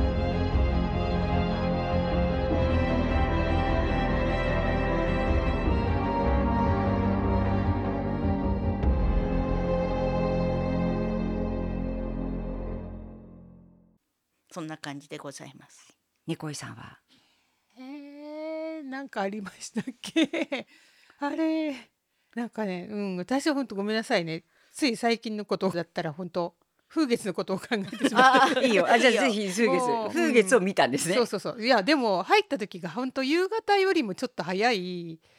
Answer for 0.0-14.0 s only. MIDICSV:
0, 0, Header, 1, 13, 480
1, 0, Start_track
1, 0, Key_signature, -4, "minor"
1, 0, Tempo, 789474
1, 1531, Time_signature, 4, 2, 24, 8
1, 8493, End_track
2, 0, Start_track
2, 0, Title_t, "Violin section"
2, 0, Program_c, 0, 48
2, 0, Note_on_c, 0, 80, 76
2, 84, Note_on_c, 0, 77, 80
2, 90, Note_off_c, 0, 80, 0
2, 199, Note_off_c, 0, 77, 0
2, 206, Note_on_c, 0, 80, 73
2, 329, Note_off_c, 0, 80, 0
2, 332, Note_on_c, 0, 77, 73
2, 452, Note_off_c, 0, 77, 0
2, 452, Note_on_c, 0, 80, 83
2, 572, Note_off_c, 0, 80, 0
2, 573, Note_on_c, 0, 77, 93
2, 684, Note_off_c, 0, 77, 0
2, 691, Note_on_c, 0, 80, 78
2, 811, Note_off_c, 0, 80, 0
2, 812, Note_on_c, 0, 77, 96
2, 928, Note_on_c, 0, 80, 83
2, 932, Note_off_c, 0, 77, 0
2, 1048, Note_on_c, 0, 77, 83
2, 1049, Note_off_c, 0, 80, 0
2, 1161, Note_off_c, 0, 77, 0
2, 1170, Note_on_c, 0, 80, 84
2, 1285, Note_on_c, 0, 77, 84
2, 1291, Note_off_c, 0, 80, 0
2, 1407, Note_on_c, 0, 80, 82
2, 1408, Note_off_c, 0, 77, 0
2, 1529, Note_off_c, 0, 80, 0
2, 1532, Note_on_c, 0, 76, 85
2, 1643, Note_off_c, 0, 76, 0
2, 1650, Note_on_c, 0, 79, 88
2, 1766, Note_on_c, 0, 76, 81
2, 1771, Note_off_c, 0, 79, 0
2, 1888, Note_off_c, 0, 76, 0
2, 1888, Note_on_c, 0, 79, 89
2, 2006, Note_on_c, 0, 76, 102
2, 2010, Note_off_c, 0, 79, 0
2, 2120, Note_off_c, 0, 76, 0
2, 2130, Note_on_c, 0, 79, 90
2, 2251, Note_off_c, 0, 79, 0
2, 2252, Note_on_c, 0, 76, 88
2, 2371, Note_off_c, 0, 76, 0
2, 2378, Note_on_c, 0, 79, 92
2, 2492, Note_on_c, 0, 76, 103
2, 2495, Note_off_c, 0, 79, 0
2, 2603, Note_off_c, 0, 76, 0
2, 2618, Note_on_c, 0, 79, 95
2, 2726, Note_on_c, 0, 76, 112
2, 2734, Note_off_c, 0, 79, 0
2, 2848, Note_off_c, 0, 76, 0
2, 2849, Note_on_c, 0, 79, 96
2, 2968, Note_on_c, 0, 76, 87
2, 2970, Note_off_c, 0, 79, 0
2, 3081, Note_off_c, 0, 76, 0
2, 3087, Note_on_c, 0, 79, 88
2, 3209, Note_off_c, 0, 79, 0
2, 3213, Note_on_c, 0, 76, 93
2, 3323, Note_on_c, 0, 79, 87
2, 3332, Note_off_c, 0, 76, 0
2, 3447, Note_off_c, 0, 79, 0
2, 3453, Note_on_c, 0, 82, 99
2, 3564, Note_off_c, 0, 82, 0
2, 3564, Note_on_c, 0, 79, 90
2, 3676, Note_on_c, 0, 82, 90
2, 3688, Note_off_c, 0, 79, 0
2, 3796, Note_on_c, 0, 79, 99
2, 3804, Note_off_c, 0, 82, 0
2, 3924, Note_off_c, 0, 79, 0
2, 3926, Note_on_c, 0, 82, 96
2, 4040, Note_off_c, 0, 82, 0
2, 4049, Note_on_c, 0, 79, 83
2, 4170, Note_off_c, 0, 79, 0
2, 4172, Note_on_c, 0, 82, 85
2, 4286, Note_on_c, 0, 79, 91
2, 4292, Note_off_c, 0, 82, 0
2, 4409, Note_off_c, 0, 79, 0
2, 4410, Note_on_c, 0, 82, 89
2, 4522, Note_off_c, 0, 82, 0
2, 4525, Note_on_c, 0, 79, 80
2, 4648, Note_off_c, 0, 79, 0
2, 4649, Note_on_c, 0, 82, 87
2, 4767, Note_on_c, 0, 79, 73
2, 4770, Note_off_c, 0, 82, 0
2, 4889, Note_off_c, 0, 79, 0
2, 4891, Note_on_c, 0, 82, 68
2, 5003, Note_off_c, 0, 82, 0
2, 5015, Note_on_c, 0, 79, 67
2, 5129, Note_on_c, 0, 82, 66
2, 5133, Note_off_c, 0, 79, 0
2, 5249, Note_on_c, 0, 79, 69
2, 5250, Note_off_c, 0, 82, 0
2, 5369, Note_on_c, 0, 80, 85
2, 5370, Note_off_c, 0, 79, 0
2, 7752, Note_off_c, 0, 80, 0
2, 8493, End_track
3, 0, Start_track
3, 0, Title_t, "Violin section"
3, 0, Program_c, 1, 48
3, 0, Note_on_c, 1, 68, 73
3, 85, Note_off_c, 1, 68, 0
3, 92, Note_on_c, 1, 72, 87
3, 203, Note_off_c, 1, 72, 0
3, 208, Note_on_c, 1, 68, 78
3, 325, Note_on_c, 1, 72, 83
3, 330, Note_off_c, 1, 68, 0
3, 448, Note_off_c, 1, 72, 0
3, 450, Note_on_c, 1, 68, 80
3, 571, Note_off_c, 1, 68, 0
3, 574, Note_on_c, 1, 72, 81
3, 684, Note_off_c, 1, 72, 0
3, 700, Note_on_c, 1, 68, 89
3, 815, Note_on_c, 1, 72, 78
3, 816, Note_off_c, 1, 68, 0
3, 931, Note_on_c, 1, 68, 78
3, 933, Note_off_c, 1, 72, 0
3, 1051, Note_off_c, 1, 68, 0
3, 1051, Note_on_c, 1, 72, 83
3, 1163, Note_off_c, 1, 72, 0
3, 1169, Note_on_c, 1, 68, 82
3, 1290, Note_off_c, 1, 68, 0
3, 1293, Note_on_c, 1, 72, 91
3, 1409, Note_on_c, 1, 68, 94
3, 1412, Note_off_c, 1, 72, 0
3, 1526, Note_on_c, 1, 72, 97
3, 1530, Note_off_c, 1, 68, 0
3, 1640, Note_off_c, 1, 72, 0
3, 1646, Note_on_c, 1, 76, 89
3, 1769, Note_off_c, 1, 76, 0
3, 1769, Note_on_c, 1, 72, 93
3, 1887, Note_on_c, 1, 76, 86
3, 1890, Note_off_c, 1, 72, 0
3, 2001, Note_on_c, 1, 72, 92
3, 2009, Note_off_c, 1, 76, 0
3, 2117, Note_off_c, 1, 72, 0
3, 2128, Note_on_c, 1, 76, 89
3, 2250, Note_off_c, 1, 76, 0
3, 2254, Note_on_c, 1, 72, 95
3, 2372, Note_off_c, 1, 72, 0
3, 2374, Note_on_c, 1, 76, 95
3, 2484, Note_on_c, 1, 72, 101
3, 2493, Note_off_c, 1, 76, 0
3, 2599, Note_off_c, 1, 72, 0
3, 2616, Note_on_c, 1, 76, 105
3, 2724, Note_on_c, 1, 72, 88
3, 2734, Note_off_c, 1, 76, 0
3, 2847, Note_on_c, 1, 76, 87
3, 2848, Note_off_c, 1, 72, 0
3, 2967, Note_on_c, 1, 72, 94
3, 2969, Note_off_c, 1, 76, 0
3, 3081, Note_off_c, 1, 72, 0
3, 3092, Note_on_c, 1, 76, 90
3, 3208, Note_on_c, 1, 72, 101
3, 3212, Note_off_c, 1, 76, 0
3, 3329, Note_off_c, 1, 72, 0
3, 3331, Note_on_c, 1, 76, 90
3, 3451, Note_off_c, 1, 76, 0
3, 3452, Note_on_c, 1, 70, 100
3, 3563, Note_off_c, 1, 70, 0
3, 3578, Note_on_c, 1, 67, 88
3, 3693, Note_on_c, 1, 70, 92
3, 3695, Note_off_c, 1, 67, 0
3, 3812, Note_off_c, 1, 70, 0
3, 3818, Note_on_c, 1, 67, 81
3, 3934, Note_off_c, 1, 67, 0
3, 3941, Note_on_c, 1, 70, 96
3, 4048, Note_off_c, 1, 70, 0
3, 4057, Note_on_c, 1, 67, 87
3, 4173, Note_on_c, 1, 70, 90
3, 4174, Note_off_c, 1, 67, 0
3, 4285, Note_on_c, 1, 67, 80
3, 4292, Note_off_c, 1, 70, 0
3, 4406, Note_on_c, 1, 70, 88
3, 4408, Note_off_c, 1, 67, 0
3, 4520, Note_off_c, 1, 70, 0
3, 4531, Note_on_c, 1, 67, 90
3, 4649, Note_on_c, 1, 70, 71
3, 4651, Note_off_c, 1, 67, 0
3, 4764, Note_on_c, 1, 67, 70
3, 4770, Note_off_c, 1, 70, 0
3, 4888, Note_off_c, 1, 67, 0
3, 4889, Note_on_c, 1, 70, 71
3, 5002, Note_off_c, 1, 70, 0
3, 5018, Note_on_c, 1, 67, 66
3, 5135, Note_off_c, 1, 67, 0
3, 5140, Note_on_c, 1, 70, 69
3, 5255, Note_off_c, 1, 70, 0
3, 5258, Note_on_c, 1, 67, 67
3, 5375, Note_off_c, 1, 67, 0
3, 5382, Note_on_c, 1, 72, 94
3, 7759, Note_off_c, 1, 72, 0
3, 8493, End_track
4, 0, Start_track
4, 0, Title_t, "Analog synth pad"
4, 0, Program_c, 2, 89
4, 0, Note_on_c, 2, 53, 102
4, 0, Note_on_c, 2, 60, 96
4, 0, Note_on_c, 2, 68, 109
4, 0, Note_on_c, 2, 72, 104
4, 1503, Note_off_c, 2, 53, 0
4, 1505, Note_off_c, 2, 68, 0
4, 1530, Note_on_c, 2, 67, 110
4, 1532, Note_on_c, 2, 55, 104
4, 3425, Note_off_c, 2, 72, 0
4, 3426, Note_off_c, 2, 60, 0
4, 3449, Note_on_c, 2, 58, 113
4, 3452, Note_on_c, 2, 73, 107
4, 5366, Note_on_c, 2, 53, 104
4, 5368, Note_on_c, 2, 60, 110
4, 5370, Note_off_c, 2, 58, 0
4, 5370, Note_on_c, 2, 72, 104
4, 5371, Note_off_c, 2, 55, 0
4, 5371, Note_off_c, 2, 67, 0
4, 5372, Note_off_c, 2, 73, 0
4, 5372, Note_on_c, 2, 68, 106
4, 7751, Note_off_c, 2, 53, 0
4, 7752, Note_off_c, 2, 60, 0
4, 7753, Note_off_c, 2, 72, 0
4, 7754, Note_off_c, 2, 68, 0
4, 8493, End_track
5, 0, Start_track
5, 0, Title_t, "Viola section"
5, 0, Program_c, 3, 48
5, 0, Note_on_c, 3, 60, 90
5, 92, Note_off_c, 3, 60, 0
5, 93, Note_on_c, 3, 56, 74
5, 203, Note_off_c, 3, 56, 0
5, 208, Note_on_c, 3, 60, 71
5, 327, Note_on_c, 3, 56, 71
5, 330, Note_off_c, 3, 60, 0
5, 449, Note_off_c, 3, 56, 0
5, 450, Note_on_c, 3, 60, 82
5, 570, Note_off_c, 3, 60, 0
5, 575, Note_on_c, 3, 56, 87
5, 685, Note_off_c, 3, 56, 0
5, 691, Note_on_c, 3, 60, 82
5, 808, Note_on_c, 3, 56, 82
5, 811, Note_off_c, 3, 60, 0
5, 929, Note_off_c, 3, 56, 0
5, 934, Note_on_c, 3, 60, 96
5, 1053, Note_off_c, 3, 60, 0
5, 1055, Note_on_c, 3, 56, 81
5, 1165, Note_off_c, 3, 56, 0
5, 1173, Note_on_c, 3, 60, 86
5, 1292, Note_off_c, 3, 60, 0
5, 1293, Note_on_c, 3, 56, 82
5, 1411, Note_on_c, 3, 60, 78
5, 1412, Note_off_c, 3, 56, 0
5, 1525, Note_on_c, 3, 64, 97
5, 1531, Note_off_c, 3, 60, 0
5, 1640, Note_off_c, 3, 64, 0
5, 1643, Note_on_c, 3, 60, 95
5, 1767, Note_off_c, 3, 60, 0
5, 1767, Note_on_c, 3, 64, 91
5, 1885, Note_on_c, 3, 60, 109
5, 1889, Note_off_c, 3, 64, 0
5, 2004, Note_on_c, 3, 64, 94
5, 2008, Note_off_c, 3, 60, 0
5, 2119, Note_off_c, 3, 64, 0
5, 2125, Note_on_c, 3, 60, 88
5, 2236, Note_on_c, 3, 64, 99
5, 2248, Note_off_c, 3, 60, 0
5, 2364, Note_off_c, 3, 64, 0
5, 2370, Note_on_c, 3, 60, 97
5, 2488, Note_on_c, 3, 64, 95
5, 2490, Note_off_c, 3, 60, 0
5, 2601, Note_off_c, 3, 64, 0
5, 2604, Note_on_c, 3, 60, 84
5, 2724, Note_on_c, 3, 64, 92
5, 2728, Note_off_c, 3, 60, 0
5, 2848, Note_off_c, 3, 64, 0
5, 2849, Note_on_c, 3, 60, 101
5, 2960, Note_on_c, 3, 64, 97
5, 2970, Note_off_c, 3, 60, 0
5, 3077, Note_off_c, 3, 64, 0
5, 3082, Note_on_c, 3, 60, 87
5, 3201, Note_on_c, 3, 64, 93
5, 3206, Note_off_c, 3, 60, 0
5, 3319, Note_on_c, 3, 60, 86
5, 3326, Note_off_c, 3, 64, 0
5, 3444, Note_on_c, 3, 58, 93
5, 3445, Note_off_c, 3, 60, 0
5, 3559, Note_off_c, 3, 58, 0
5, 3568, Note_on_c, 3, 61, 94
5, 3689, Note_off_c, 3, 61, 0
5, 3689, Note_on_c, 3, 58, 85
5, 3806, Note_on_c, 3, 61, 97
5, 3810, Note_off_c, 3, 58, 0
5, 3929, Note_off_c, 3, 61, 0
5, 3930, Note_on_c, 3, 58, 90
5, 4042, Note_off_c, 3, 58, 0
5, 4046, Note_on_c, 3, 61, 80
5, 4168, Note_off_c, 3, 61, 0
5, 4172, Note_on_c, 3, 58, 85
5, 4291, Note_on_c, 3, 61, 80
5, 4292, Note_off_c, 3, 58, 0
5, 4411, Note_off_c, 3, 61, 0
5, 4415, Note_on_c, 3, 58, 88
5, 4525, Note_off_c, 3, 58, 0
5, 4531, Note_on_c, 3, 61, 86
5, 4648, Note_on_c, 3, 58, 76
5, 4651, Note_off_c, 3, 61, 0
5, 4770, Note_off_c, 3, 58, 0
5, 4774, Note_on_c, 3, 61, 83
5, 4888, Note_on_c, 3, 58, 66
5, 4893, Note_off_c, 3, 61, 0
5, 5001, Note_off_c, 3, 58, 0
5, 5007, Note_on_c, 3, 61, 71
5, 5129, Note_off_c, 3, 61, 0
5, 5132, Note_on_c, 3, 58, 72
5, 5244, Note_on_c, 3, 61, 64
5, 5252, Note_off_c, 3, 58, 0
5, 5363, Note_on_c, 3, 60, 87
5, 5368, Note_off_c, 3, 61, 0
5, 7749, Note_off_c, 3, 60, 0
5, 8493, End_track
6, 0, Start_track
6, 0, Title_t, "French horn section"
6, 0, Program_c, 4, 60
6, 0, Note_on_c, 4, 56, 91
6, 0, Note_on_c, 4, 60, 92
6, 1505, Note_off_c, 4, 56, 0
6, 1532, Note_on_c, 4, 55, 104
6, 3353, Note_off_c, 4, 55, 0
6, 3353, Note_off_c, 4, 60, 0
6, 3456, Note_on_c, 4, 61, 114
6, 3459, Note_on_c, 4, 58, 122
6, 5155, Note_off_c, 4, 61, 0
6, 5156, Note_off_c, 4, 58, 0
6, 5368, Note_on_c, 4, 56, 95
6, 5368, Note_on_c, 4, 60, 98
6, 7752, Note_off_c, 4, 56, 0
6, 7752, Note_off_c, 4, 60, 0
6, 8493, End_track
7, 0, Start_track
7, 0, Title_t, "Synth arpeggio sound"
7, 0, Program_c, 5, 84
7, 101, Note_on_c, 5, 56, 79
7, 170, Note_off_c, 5, 56, 0
7, 220, Note_on_c, 5, 56, 76
7, 290, Note_off_c, 5, 56, 0
7, 345, Note_on_c, 5, 53, 116
7, 413, Note_off_c, 5, 53, 0
7, 464, Note_on_c, 5, 60, 74
7, 532, Note_off_c, 5, 60, 0
7, 582, Note_on_c, 5, 53, 115
7, 651, Note_off_c, 5, 53, 0
7, 703, Note_on_c, 5, 56, 90
7, 771, Note_off_c, 5, 56, 0
7, 826, Note_on_c, 5, 60, 94
7, 893, Note_off_c, 5, 60, 0
7, 939, Note_on_c, 5, 53, 127
7, 1008, Note_off_c, 5, 53, 0
7, 1059, Note_on_c, 5, 65, 86
7, 1128, Note_off_c, 5, 65, 0
7, 1183, Note_on_c, 5, 60, 84
7, 1251, Note_off_c, 5, 60, 0
7, 1300, Note_on_c, 5, 53, 126
7, 1369, Note_off_c, 5, 53, 0
7, 1422, Note_on_c, 5, 56, 98
7, 1490, Note_off_c, 5, 56, 0
7, 1539, Note_on_c, 5, 48, 123
7, 1609, Note_off_c, 5, 48, 0
7, 1661, Note_on_c, 5, 60, 77
7, 1730, Note_off_c, 5, 60, 0
7, 1781, Note_on_c, 5, 60, 101
7, 1850, Note_off_c, 5, 60, 0
7, 1905, Note_on_c, 5, 48, 117
7, 1973, Note_off_c, 5, 48, 0
7, 2021, Note_on_c, 5, 52, 86
7, 2090, Note_off_c, 5, 52, 0
7, 2138, Note_on_c, 5, 52, 78
7, 2208, Note_off_c, 5, 52, 0
7, 2256, Note_on_c, 5, 48, 127
7, 2326, Note_off_c, 5, 48, 0
7, 2376, Note_on_c, 5, 55, 82
7, 2447, Note_off_c, 5, 55, 0
7, 2490, Note_on_c, 5, 48, 125
7, 2562, Note_off_c, 5, 48, 0
7, 2612, Note_on_c, 5, 52, 89
7, 2684, Note_off_c, 5, 52, 0
7, 2732, Note_on_c, 5, 55, 95
7, 2804, Note_off_c, 5, 55, 0
7, 2850, Note_on_c, 5, 48, 126
7, 2923, Note_off_c, 5, 48, 0
7, 2970, Note_on_c, 5, 60, 97
7, 3042, Note_off_c, 5, 60, 0
7, 3094, Note_on_c, 5, 55, 91
7, 3165, Note_off_c, 5, 55, 0
7, 3213, Note_on_c, 5, 48, 127
7, 3285, Note_off_c, 5, 48, 0
7, 3334, Note_on_c, 5, 52, 87
7, 3405, Note_off_c, 5, 52, 0
7, 3451, Note_on_c, 5, 55, 120
7, 3523, Note_off_c, 5, 55, 0
7, 3577, Note_on_c, 5, 67, 79
7, 3647, Note_off_c, 5, 67, 0
7, 3695, Note_on_c, 5, 67, 98
7, 3766, Note_off_c, 5, 67, 0
7, 3813, Note_on_c, 5, 55, 110
7, 3885, Note_off_c, 5, 55, 0
7, 3932, Note_on_c, 5, 58, 91
7, 4003, Note_off_c, 5, 58, 0
7, 4058, Note_on_c, 5, 58, 88
7, 4128, Note_off_c, 5, 58, 0
7, 4178, Note_on_c, 5, 55, 115
7, 4248, Note_off_c, 5, 55, 0
7, 4296, Note_on_c, 5, 61, 81
7, 4367, Note_off_c, 5, 61, 0
7, 4411, Note_on_c, 5, 55, 106
7, 4483, Note_off_c, 5, 55, 0
7, 4540, Note_on_c, 5, 58, 89
7, 4609, Note_off_c, 5, 58, 0
7, 4660, Note_on_c, 5, 61, 92
7, 4729, Note_off_c, 5, 61, 0
7, 4781, Note_on_c, 5, 55, 126
7, 4850, Note_off_c, 5, 55, 0
7, 4899, Note_on_c, 5, 67, 86
7, 4968, Note_off_c, 5, 67, 0
7, 5018, Note_on_c, 5, 61, 84
7, 5088, Note_off_c, 5, 61, 0
7, 5140, Note_on_c, 5, 55, 124
7, 5209, Note_off_c, 5, 55, 0
7, 5259, Note_on_c, 5, 58, 90
7, 5329, Note_off_c, 5, 58, 0
7, 8493, End_track
8, 0, Start_track
8, 0, Title_t, "Analog synth bass"
8, 0, Program_c, 6, 38
8, 89, Note_on_c, 6, 41, 82
8, 161, Note_off_c, 6, 41, 0
8, 207, Note_on_c, 6, 41, 81
8, 280, Note_off_c, 6, 41, 0
8, 329, Note_on_c, 6, 41, 124
8, 402, Note_off_c, 6, 41, 0
8, 447, Note_on_c, 6, 53, 83
8, 520, Note_off_c, 6, 53, 0
8, 565, Note_on_c, 6, 41, 112
8, 639, Note_off_c, 6, 41, 0
8, 686, Note_on_c, 6, 41, 85
8, 759, Note_off_c, 6, 41, 0
8, 809, Note_on_c, 6, 53, 91
8, 881, Note_off_c, 6, 53, 0
8, 927, Note_on_c, 6, 41, 127
8, 1000, Note_off_c, 6, 41, 0
8, 1052, Note_on_c, 6, 41, 84
8, 1124, Note_off_c, 6, 41, 0
8, 1177, Note_on_c, 6, 53, 80
8, 1247, Note_off_c, 6, 53, 0
8, 1292, Note_on_c, 6, 41, 124
8, 1364, Note_off_c, 6, 41, 0
8, 1413, Note_on_c, 6, 41, 92
8, 1484, Note_off_c, 6, 41, 0
8, 1527, Note_on_c, 6, 40, 105
8, 1600, Note_off_c, 6, 40, 0
8, 1650, Note_on_c, 6, 40, 84
8, 1722, Note_off_c, 6, 40, 0
8, 1766, Note_on_c, 6, 40, 92
8, 1840, Note_off_c, 6, 40, 0
8, 1886, Note_on_c, 6, 40, 121
8, 1960, Note_off_c, 6, 40, 0
8, 2009, Note_on_c, 6, 40, 90
8, 2082, Note_off_c, 6, 40, 0
8, 2128, Note_on_c, 6, 40, 99
8, 2201, Note_off_c, 6, 40, 0
8, 2250, Note_on_c, 6, 40, 110
8, 2323, Note_off_c, 6, 40, 0
8, 2366, Note_on_c, 6, 52, 86
8, 2440, Note_off_c, 6, 52, 0
8, 2485, Note_on_c, 6, 40, 103
8, 2559, Note_off_c, 6, 40, 0
8, 2608, Note_on_c, 6, 40, 95
8, 2681, Note_off_c, 6, 40, 0
8, 2722, Note_on_c, 6, 52, 100
8, 2797, Note_off_c, 6, 52, 0
8, 2840, Note_on_c, 6, 40, 127
8, 2915, Note_off_c, 6, 40, 0
8, 2963, Note_on_c, 6, 40, 87
8, 3037, Note_off_c, 6, 40, 0
8, 3085, Note_on_c, 6, 52, 86
8, 3158, Note_off_c, 6, 52, 0
8, 3203, Note_on_c, 6, 40, 127
8, 3277, Note_off_c, 6, 40, 0
8, 3328, Note_on_c, 6, 40, 98
8, 3401, Note_off_c, 6, 40, 0
8, 3446, Note_on_c, 6, 43, 108
8, 3520, Note_off_c, 6, 43, 0
8, 3564, Note_on_c, 6, 43, 80
8, 3638, Note_off_c, 6, 43, 0
8, 3683, Note_on_c, 6, 43, 82
8, 3757, Note_off_c, 6, 43, 0
8, 3808, Note_on_c, 6, 43, 127
8, 3881, Note_off_c, 6, 43, 0
8, 3930, Note_on_c, 6, 43, 89
8, 4003, Note_off_c, 6, 43, 0
8, 4049, Note_on_c, 6, 43, 95
8, 4122, Note_off_c, 6, 43, 0
8, 4171, Note_on_c, 6, 43, 124
8, 4243, Note_off_c, 6, 43, 0
8, 4294, Note_on_c, 6, 55, 87
8, 4365, Note_off_c, 6, 55, 0
8, 4414, Note_on_c, 6, 43, 114
8, 4485, Note_off_c, 6, 43, 0
8, 4529, Note_on_c, 6, 43, 83
8, 4601, Note_off_c, 6, 43, 0
8, 4647, Note_on_c, 6, 55, 97
8, 4721, Note_off_c, 6, 55, 0
8, 4769, Note_on_c, 6, 43, 127
8, 4842, Note_off_c, 6, 43, 0
8, 4885, Note_on_c, 6, 43, 89
8, 4959, Note_off_c, 6, 43, 0
8, 5001, Note_on_c, 6, 55, 75
8, 5076, Note_off_c, 6, 55, 0
8, 5121, Note_on_c, 6, 43, 110
8, 5196, Note_off_c, 6, 43, 0
8, 5248, Note_on_c, 6, 43, 78
8, 5321, Note_off_c, 6, 43, 0
8, 8493, End_track
9, 0, Start_track
9, 0, Title_t, "Cello section"
9, 0, Program_c, 7, 48
9, 0, Note_on_c, 7, 41, 96
9, 1506, Note_off_c, 7, 41, 0
9, 1534, Note_on_c, 7, 40, 119
9, 3449, Note_on_c, 7, 43, 114
9, 3453, Note_off_c, 7, 40, 0
9, 5248, Note_off_c, 7, 43, 0
9, 5372, Note_on_c, 7, 41, 94
9, 7754, Note_off_c, 7, 41, 0
9, 8493, End_track
10, 0, Start_track
10, 0, Title_t, "Detuned saw bass"
10, 0, Program_c, 8, 39
10, 0, Note_on_c, 8, 29, 86
10, 1531, Note_on_c, 8, 28, 104
10, 1540, Note_off_c, 8, 29, 0
10, 3447, Note_on_c, 8, 31, 105
10, 3457, Note_off_c, 8, 28, 0
10, 5364, Note_off_c, 8, 31, 0
10, 5367, Note_on_c, 8, 29, 95
10, 7751, Note_off_c, 8, 29, 0
10, 8493, End_track
11, 0, Start_track
11, 0, Title_t, "Double bass section"
11, 0, Program_c, 10, 48
11, 0, Note_on_c, 10, 29, 92
11, 1504, Note_off_c, 10, 29, 0
11, 1531, Note_on_c, 10, 28, 111
11, 3443, Note_on_c, 10, 31, 106
11, 3451, Note_off_c, 10, 28, 0
11, 5245, Note_off_c, 10, 31, 0
11, 5371, Note_on_c, 10, 29, 85
11, 7753, Note_off_c, 10, 29, 0
11, 8493, End_track
12, 0, Start_track
12, 0, Title_t, "Impact"
12, 0, Program_c, 11, 103
12, 5368, Note_on_c, 11, 60, 91
12, 7989, Note_off_c, 11, 60, 0
12, 8493, End_track
13, 0, Start_track
13, 0, Title_t, "Taiko and cinematic ensemble drums"
13, 207, Note_on_c, 9, 43, 64
13, 268, Note_off_c, 9, 43, 0
13, 325, Note_on_c, 9, 41, 97
13, 386, Note_off_c, 9, 41, 0
13, 567, Note_on_c, 9, 41, 89
13, 628, Note_off_c, 9, 41, 0
13, 807, Note_on_c, 9, 43, 68
13, 868, Note_off_c, 9, 43, 0
13, 1167, Note_on_c, 9, 43, 61
13, 1228, Note_off_c, 9, 43, 0
13, 1284, Note_on_c, 9, 41, 103
13, 1345, Note_off_c, 9, 41, 0
13, 1405, Note_on_c, 9, 43, 68
13, 1466, Note_off_c, 9, 43, 0
13, 1524, Note_on_c, 9, 41, 115
13, 1585, Note_off_c, 9, 41, 0
13, 1649, Note_on_c, 9, 43, 70
13, 1710, Note_off_c, 9, 43, 0
13, 1886, Note_on_c, 9, 41, 95
13, 1947, Note_off_c, 9, 41, 0
13, 2127, Note_on_c, 9, 43, 69
13, 2187, Note_off_c, 9, 43, 0
13, 2244, Note_on_c, 9, 41, 99
13, 2305, Note_off_c, 9, 41, 0
13, 2486, Note_on_c, 9, 41, 89
13, 2547, Note_off_c, 9, 41, 0
13, 2724, Note_on_c, 9, 43, 83
13, 2785, Note_off_c, 9, 43, 0
13, 3083, Note_on_c, 9, 43, 61
13, 3144, Note_off_c, 9, 43, 0
13, 3204, Note_on_c, 9, 41, 113
13, 3265, Note_off_c, 9, 41, 0
13, 3322, Note_on_c, 9, 43, 72
13, 3383, Note_off_c, 9, 43, 0
13, 3438, Note_on_c, 9, 41, 118
13, 3499, Note_off_c, 9, 41, 0
13, 3561, Note_on_c, 9, 43, 69
13, 3622, Note_off_c, 9, 43, 0
13, 3802, Note_on_c, 9, 41, 95
13, 3863, Note_off_c, 9, 41, 0
13, 4045, Note_on_c, 9, 43, 67
13, 4106, Note_off_c, 9, 43, 0
13, 4163, Note_on_c, 9, 41, 99
13, 4224, Note_off_c, 9, 41, 0
13, 4404, Note_on_c, 9, 41, 91
13, 4465, Note_off_c, 9, 41, 0
13, 4527, Note_on_c, 9, 37, 49
13, 4587, Note_off_c, 9, 37, 0
13, 4646, Note_on_c, 9, 43, 70
13, 4707, Note_off_c, 9, 43, 0
13, 4770, Note_on_c, 9, 37, 45
13, 4830, Note_off_c, 9, 37, 0
13, 5008, Note_on_c, 9, 43, 60
13, 5069, Note_off_c, 9, 43, 0
13, 5130, Note_on_c, 9, 41, 91
13, 5191, Note_off_c, 9, 41, 0
13, 5248, Note_on_c, 9, 43, 66
13, 5309, Note_off_c, 9, 43, 0
13, 5368, Note_on_c, 9, 41, 107
13, 5429, Note_off_c, 9, 41, 0
13, 8493, End_track
0, 0, End_of_file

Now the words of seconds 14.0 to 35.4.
そんな感じでございます。ニコイさんは？えー、なんかありましたっけ？あれなんかねうん私は本当ごめんなさいねつい最近のことだったら本当風月のことを考えてしまっていいよ。あじゃあぜひ風月。風月を見たんですね、うん、そうそうそう。いやでも入った時が本当夕方よりもちょっと早い。